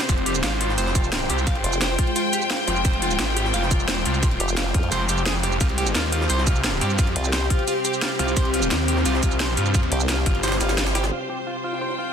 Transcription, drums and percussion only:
0.00 snare, ride
0.09 kick, closed hi-hat, ride, shaker
0.18 ride
0.26 closed hi-hat, ride
0.35 ride, shaker
0.43 snare, closed hi-hat, ride, shaker
0.61 closed hi-hat, ride
0.69 snare
0.78 closed hi-hat, ride, shaker
0.87 snare
0.95 kick, closed hi-hat, ride, shaker
1.04 shaker
1.12 snare, closed hi-hat, ride, shaker
1.30 closed hi-hat, ride, shaker
1.38 shaker
1.47 kick, closed hi-hat, ride, shaker
1.55 ride
1.64 closed hi-hat, ride
1.73 shaker
1.81 snare, closed hi-hat, ride, shaker
1.99 kick, closed hi-hat, ride
2.07 ride
2.16 closed hi-hat, ride, shaker
2.33 closed hi-hat, ride, shaker
2.42 shaker
2.50 snare, closed hi-hat, ride, shaker
2.68 snare, closed hi-hat, ride, shaker
2.76 shaker
2.85 kick, closed hi-hat, ride, shaker
2.93 ride
3.02 closed hi-hat, ride
3.11 ride, shaker
3.19 snare, closed hi-hat, ride, shaker
3.37 closed hi-hat, ride
3.45 snare
3.54 closed hi-hat, ride, shaker
3.62 snare
3.71 kick, closed hi-hat, ride, shaker
3.80 shaker
3.88 snare, closed hi-hat, ride, shaker
4.06 closed hi-hat, ride, shaker
4.14 shaker
4.23 kick, closed hi-hat, ride, shaker
4.31 ride
4.40 closed hi-hat, ride
4.49 shaker
4.57 snare, closed hi-hat, ride, shaker
4.74 kick, closed hi-hat, ride
4.83 ride
4.92 closed hi-hat, ride, shaker
5.09 closed hi-hat, ride, shaker
5.18 shaker
5.26 snare, closed hi-hat, ride, shaker
5.43 snare, closed hi-hat, ride, shaker
5.52 shaker
5.61 kick, closed hi-hat, ride, shaker
5.69 ride
5.78 closed hi-hat, ride
5.87 ride, shaker
5.95 snare, closed hi-hat, ride, shaker
6.12 closed hi-hat, ride
6.21 snare
6.30 closed hi-hat, ride, shaker
6.38 snare
6.47 kick, closed hi-hat, ride, shaker
6.56 shaker
6.64 snare, closed hi-hat, ride, shaker
6.81 closed hi-hat, ride, shaker
6.90 shaker
6.99 kick, closed hi-hat, ride, shaker
7.07 ride
7.16 closed hi-hat, ride
7.24 shaker
7.33 snare, closed hi-hat, ride, shaker
7.50 kick, closed hi-hat, ride
7.59 ride
7.68 closed hi-hat, ride, shaker
7.85 closed hi-hat, ride, shaker
7.93 shaker
8.02 snare, closed hi-hat, ride, shaker
8.19 snare, closed hi-hat, ride, shaker
8.28 shaker
8.37 kick, closed hi-hat, ride, shaker
8.45 ride
8.54 closed hi-hat, ride
8.62 ride, shaker
8.71 snare, closed hi-hat, ride, shaker
8.88 closed hi-hat, ride
8.97 snare
9.05 closed hi-hat, ride, shaker
9.14 snare
9.23 kick, closed hi-hat, ride, shaker
9.31 shaker
9.40 snare, closed hi-hat, ride, shaker
9.57 closed hi-hat, ride, shaker
9.66 shaker
9.74 kick, closed hi-hat, ride, shaker
9.83 ride
9.92 closed hi-hat, ride
10.00 shaker
10.09 snare, closed hi-hat, ride, shaker
10.26 kick, closed hi-hat, ride
10.35 ride
10.43 snare, closed hi-hat, ride, shaker
10.48 snare, ride
10.52 snare, ride
10.61 snare, closed hi-hat, ride, shaker
10.69 snare, ride, shaker
10.78 snare, closed hi-hat, ride, shaker
10.87 snare, ride
10.95 snare, closed hi-hat, ride, shaker
11.04 snare, ride, shaker
11.30 ride
11.47 ride
11.73 snare
11.81 ride
11.90 snare

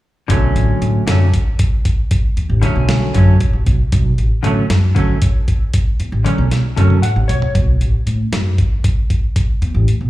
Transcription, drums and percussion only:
0.30 kick, closed hi-hat
0.56 closed hi-hat
0.82 closed hi-hat
1.08 snare, closed hi-hat
1.34 kick, closed hi-hat
1.59 kick, closed hi-hat
1.85 kick, closed hi-hat
2.11 kick, closed hi-hat
2.37 closed hi-hat
2.63 closed hi-hat
2.89 snare, closed hi-hat
3.15 kick, closed hi-hat
3.40 kick, closed hi-hat
3.66 kick, closed hi-hat
3.92 kick, closed hi-hat
4.18 closed hi-hat
4.44 closed hi-hat
4.70 snare, closed hi-hat
4.96 kick, closed hi-hat
5.22 kick, closed hi-hat
5.48 kick, closed hi-hat
5.74 kick, closed hi-hat
6.00 closed hi-hat
6.26 closed hi-hat
6.51 snare, closed hi-hat
6.77 closed hi-hat, high tom
6.90 high tom
7.03 closed hi-hat, mid tom
7.29 closed hi-hat, floor tom
7.42 floor tom
7.55 kick, closed hi-hat
7.81 closed hi-hat
8.07 closed hi-hat
8.33 snare, closed hi-hat
8.58 kick, closed hi-hat
8.84 kick, closed hi-hat
9.10 kick, closed hi-hat
9.36 kick, closed hi-hat
9.62 closed hi-hat
9.88 closed hi-hat

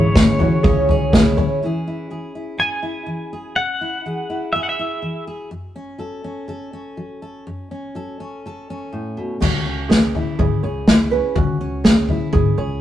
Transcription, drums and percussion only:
0.16 kick, snare, floor tom
0.40 floor tom
0.64 kick, floor tom
0.89 floor tom
1.13 kick, snare, floor tom
1.38 floor tom
9.42 kick, floor tom, crash
9.90 kick, snare
10.15 floor tom
10.39 kick, floor tom
10.88 kick, snare
11.36 kick, floor tom
11.85 kick, snare
12.09 floor tom
12.33 kick, floor tom

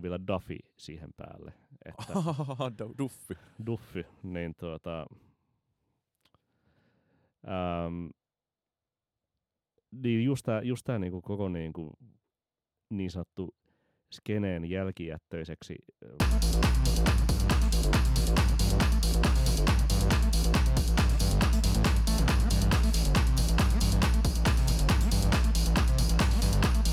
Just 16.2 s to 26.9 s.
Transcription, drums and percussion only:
16.20 kick, clap, closed hi-hat, tambourine
16.31 closed hi-hat
16.42 open hi-hat, tambourine
16.53 closed hi-hat
16.63 kick, snare, clap, closed hi-hat, tambourine
16.75 closed hi-hat
16.85 open hi-hat, tambourine
16.96 closed hi-hat
17.07 kick, clap, closed hi-hat, tambourine
17.18 closed hi-hat
17.29 kick, open hi-hat, tambourine
17.40 closed hi-hat
17.50 kick, snare, clap, closed hi-hat, tambourine
17.62 snare, closed hi-hat
17.72 open hi-hat, tambourine
17.83 closed hi-hat
17.94 kick, clap, closed hi-hat, tambourine
18.05 closed hi-hat
18.16 snare, open hi-hat, tambourine
18.27 closed hi-hat
18.38 kick, snare, clap, closed hi-hat, tambourine
18.49 closed hi-hat
18.59 open hi-hat, tambourine
18.70 closed hi-hat
18.81 kick, clap, closed hi-hat, tambourine
18.92 closed hi-hat
19.03 open hi-hat, tambourine
19.14 closed hi-hat
19.24 kick, snare, clap, closed hi-hat, tambourine
19.35 snare, open hi-hat
19.46 snare, open hi-hat, tambourine
19.57 closed hi-hat
19.68 kick, clap, closed hi-hat, tambourine
19.79 closed hi-hat
19.89 open hi-hat, tambourine
20.01 closed hi-hat
20.11 kick, snare, clap, closed hi-hat, tambourine
20.22 closed hi-hat
20.33 open hi-hat, tambourine
20.44 closed hi-hat
20.55 kick, clap, closed hi-hat, tambourine
20.66 closed hi-hat
20.77 kick, open hi-hat, tambourine
20.88 closed hi-hat
20.98 kick, snare, clap, closed hi-hat, tambourine
21.09 snare, closed hi-hat
21.19 open hi-hat, tambourine
21.31 closed hi-hat
21.42 kick, clap, closed hi-hat, tambourine
21.53 closed hi-hat
21.64 snare, open hi-hat, tambourine
21.75 closed hi-hat
21.85 kick, snare, clap, closed hi-hat, tambourine
21.96 closed hi-hat
22.07 open hi-hat, tambourine
22.18 closed hi-hat
22.29 kick, clap, closed hi-hat, tambourine
22.40 closed hi-hat
22.50 open hi-hat, tambourine
22.62 closed hi-hat
22.72 kick, snare, clap, closed hi-hat, tambourine
22.83 snare, open hi-hat
22.93 snare, open hi-hat, tambourine
23.05 closed hi-hat
23.16 kick, clap, closed hi-hat, tambourine
23.27 closed hi-hat
23.37 open hi-hat, tambourine
23.49 closed hi-hat
23.59 kick, snare, clap, closed hi-hat, tambourine
23.70 closed hi-hat
23.80 open hi-hat, tambourine
23.92 closed hi-hat
24.03 kick, clap, closed hi-hat, tambourine
24.14 closed hi-hat
24.25 kick, open hi-hat, tambourine
24.35 closed hi-hat
24.46 kick, snare, clap, closed hi-hat, tambourine
24.57 snare, closed hi-hat
24.67 open hi-hat, tambourine
24.79 closed hi-hat
24.89 kick, clap, closed hi-hat, tambourine
25.01 closed hi-hat
25.11 snare, open hi-hat, tambourine
25.22 closed hi-hat
25.33 kick, snare, clap, closed hi-hat, tambourine
25.44 closed hi-hat
25.55 open hi-hat, tambourine
25.66 closed hi-hat
25.77 kick, clap, closed hi-hat, tambourine
25.88 closed hi-hat
25.98 open hi-hat, tambourine
26.09 closed hi-hat
26.20 kick, snare, clap, closed hi-hat, tambourine
26.31 snare, open hi-hat
26.42 snare, open hi-hat, tambourine
26.53 closed hi-hat
26.64 kick, clap, closed hi-hat, tambourine
26.75 closed hi-hat
26.85 open hi-hat, tambourine

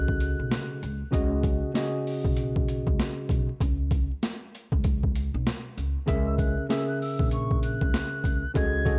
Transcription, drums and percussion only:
0.08 kick
0.20 closed hi-hat
0.52 snare, closed hi-hat
0.83 closed hi-hat
1.13 kick, closed hi-hat
1.43 kick, closed hi-hat
1.75 snare, closed hi-hat
2.07 open hi-hat
2.25 kick
2.37 closed hi-hat
2.56 kick
2.68 closed hi-hat
2.87 kick
3.00 snare, closed hi-hat
3.29 kick, closed hi-hat
3.60 kick, closed hi-hat
3.91 kick, closed hi-hat
4.23 snare, closed hi-hat
4.55 closed hi-hat
4.72 kick
4.84 kick, closed hi-hat
5.03 kick
5.15 closed hi-hat
5.47 snare, closed hi-hat
5.78 closed hi-hat
6.08 kick, closed hi-hat
6.38 kick, closed hi-hat
6.70 snare, closed hi-hat
7.02 open hi-hat
7.19 kick
7.31 closed hi-hat
7.51 kick
7.63 closed hi-hat
7.81 kick
7.94 snare, closed hi-hat
8.24 kick, closed hi-hat
8.55 kick, closed hi-hat
8.86 kick, closed hi-hat

